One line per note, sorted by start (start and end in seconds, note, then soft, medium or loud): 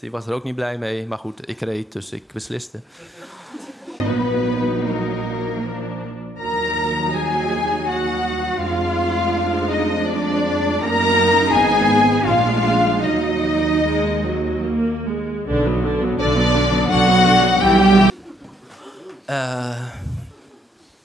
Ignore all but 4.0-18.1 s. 4.05 6.21 A#1 medium
4.05 5.61 F#3 medium
4.05 4.85 B3 medium
4.05 5.61 D#4 medium
4.05 4.85 B4 medium
4.84 6.03 A#3 medium
4.84 6.03 A#4 soft
4.84 6.04 A#4 medium
5.65 6.17 F3 soft
5.65 6.17 D4 soft
6.39 8.58 D#2 medium
6.39 8.57 F#3 medium
6.39 8.57 D#4 medium
6.39 7.11 A#4 medium
6.39 7.11 A#5 medium
6.39 7.12 A#5 medium
7.14 7.87 G#4 medium
7.14 7.88 G#5 medium
7.14 7.89 G#5 medium
7.88 8.60 F#4 medium
7.88 8.61 F#5 medium
7.88 8.60 F#5 medium
8.60 10.78 F2 medium
8.60 10.78 G#3 medium
8.60 10.78 D4 medium
8.60 9.69 F4 medium
8.60 9.67 F5 medium
8.60 9.70 F5 medium
9.69 10.06 D#4 medium
9.69 10.06 D#5 medium
10.05 10.82 D4 loud
10.05 10.82 D5 medium
10.05 10.83 D5 medium
10.82 11.52 F#2 medium
10.82 11.48 A#3 medium
10.82 12.21 D#4 medium
10.82 11.52 A#4 loud
10.82 11.52 A#5 loud
11.52 12.25 G#1 medium
11.52 12.21 B3 medium
11.52 12.24 G#4 loud
11.52 12.24 G#5 medium
11.52 12.25 G#5 loud
12.25 13.03 A#1 medium
12.25 12.99 G#3 medium
12.25 12.99 D4 medium
12.25 13.03 F4 medium
12.25 13.01 F5 medium
12.25 13.02 F5 medium
13.03 15.26 D#2 medium
13.03 13.72 F#3 medium
13.03 14.65 D#4 medium
13.03 13.72 D#4 medium
13.03 14.65 D#5 medium
13.03 14.66 D#5 medium
13.84 14.22 G#3 medium
14.24 14.65 F#3 medium
14.65 15.07 A#3 medium
15.07 15.47 G#3 medium
15.47 16.11 B1 medium
15.47 15.64 D3 medium
15.47 15.64 D4 medium
15.65 15.83 F#3 medium
15.65 15.83 B3 medium
15.83 16.01 D3 medium
15.83 16.01 D4 medium
16.02 16.19 F#3 medium
16.02 16.19 B3 medium
16.18 16.82 B1 medium
16.18 16.87 D3 medium
16.18 16.36 D3 medium
16.18 16.36 D4 medium
16.18 16.87 D4 medium
16.18 16.87 D5 loud
16.37 16.55 F#3 medium
16.37 16.55 B3 medium
16.54 16.73 D3 medium
16.54 16.73 D4 medium
16.72 16.91 F#3 medium
16.72 16.91 B3 medium
16.90 17.53 B1 medium
16.90 17.08 D3 medium
16.90 17.61 F#3 medium
16.90 17.08 D4 medium
16.90 17.59 F#4 loud
16.90 17.61 F#5 loud
17.09 17.27 F#3 medium
17.09 17.26 B3 medium
17.26 17.44 D3 medium
17.26 17.44 D4 medium
17.44 17.61 F#3 medium
17.44 17.61 B3 medium
17.61 18.10 B1 medium
17.61 17.77 E3 medium
17.61 18.10 G3 loud
17.61 17.77 E4 medium
17.61 18.10 G4 loud
17.61 18.10 G5 loud
17.79 17.96 G3 medium
17.79 17.96 G4 medium
17.96 18.10 E3 medium
17.96 18.10 E4 medium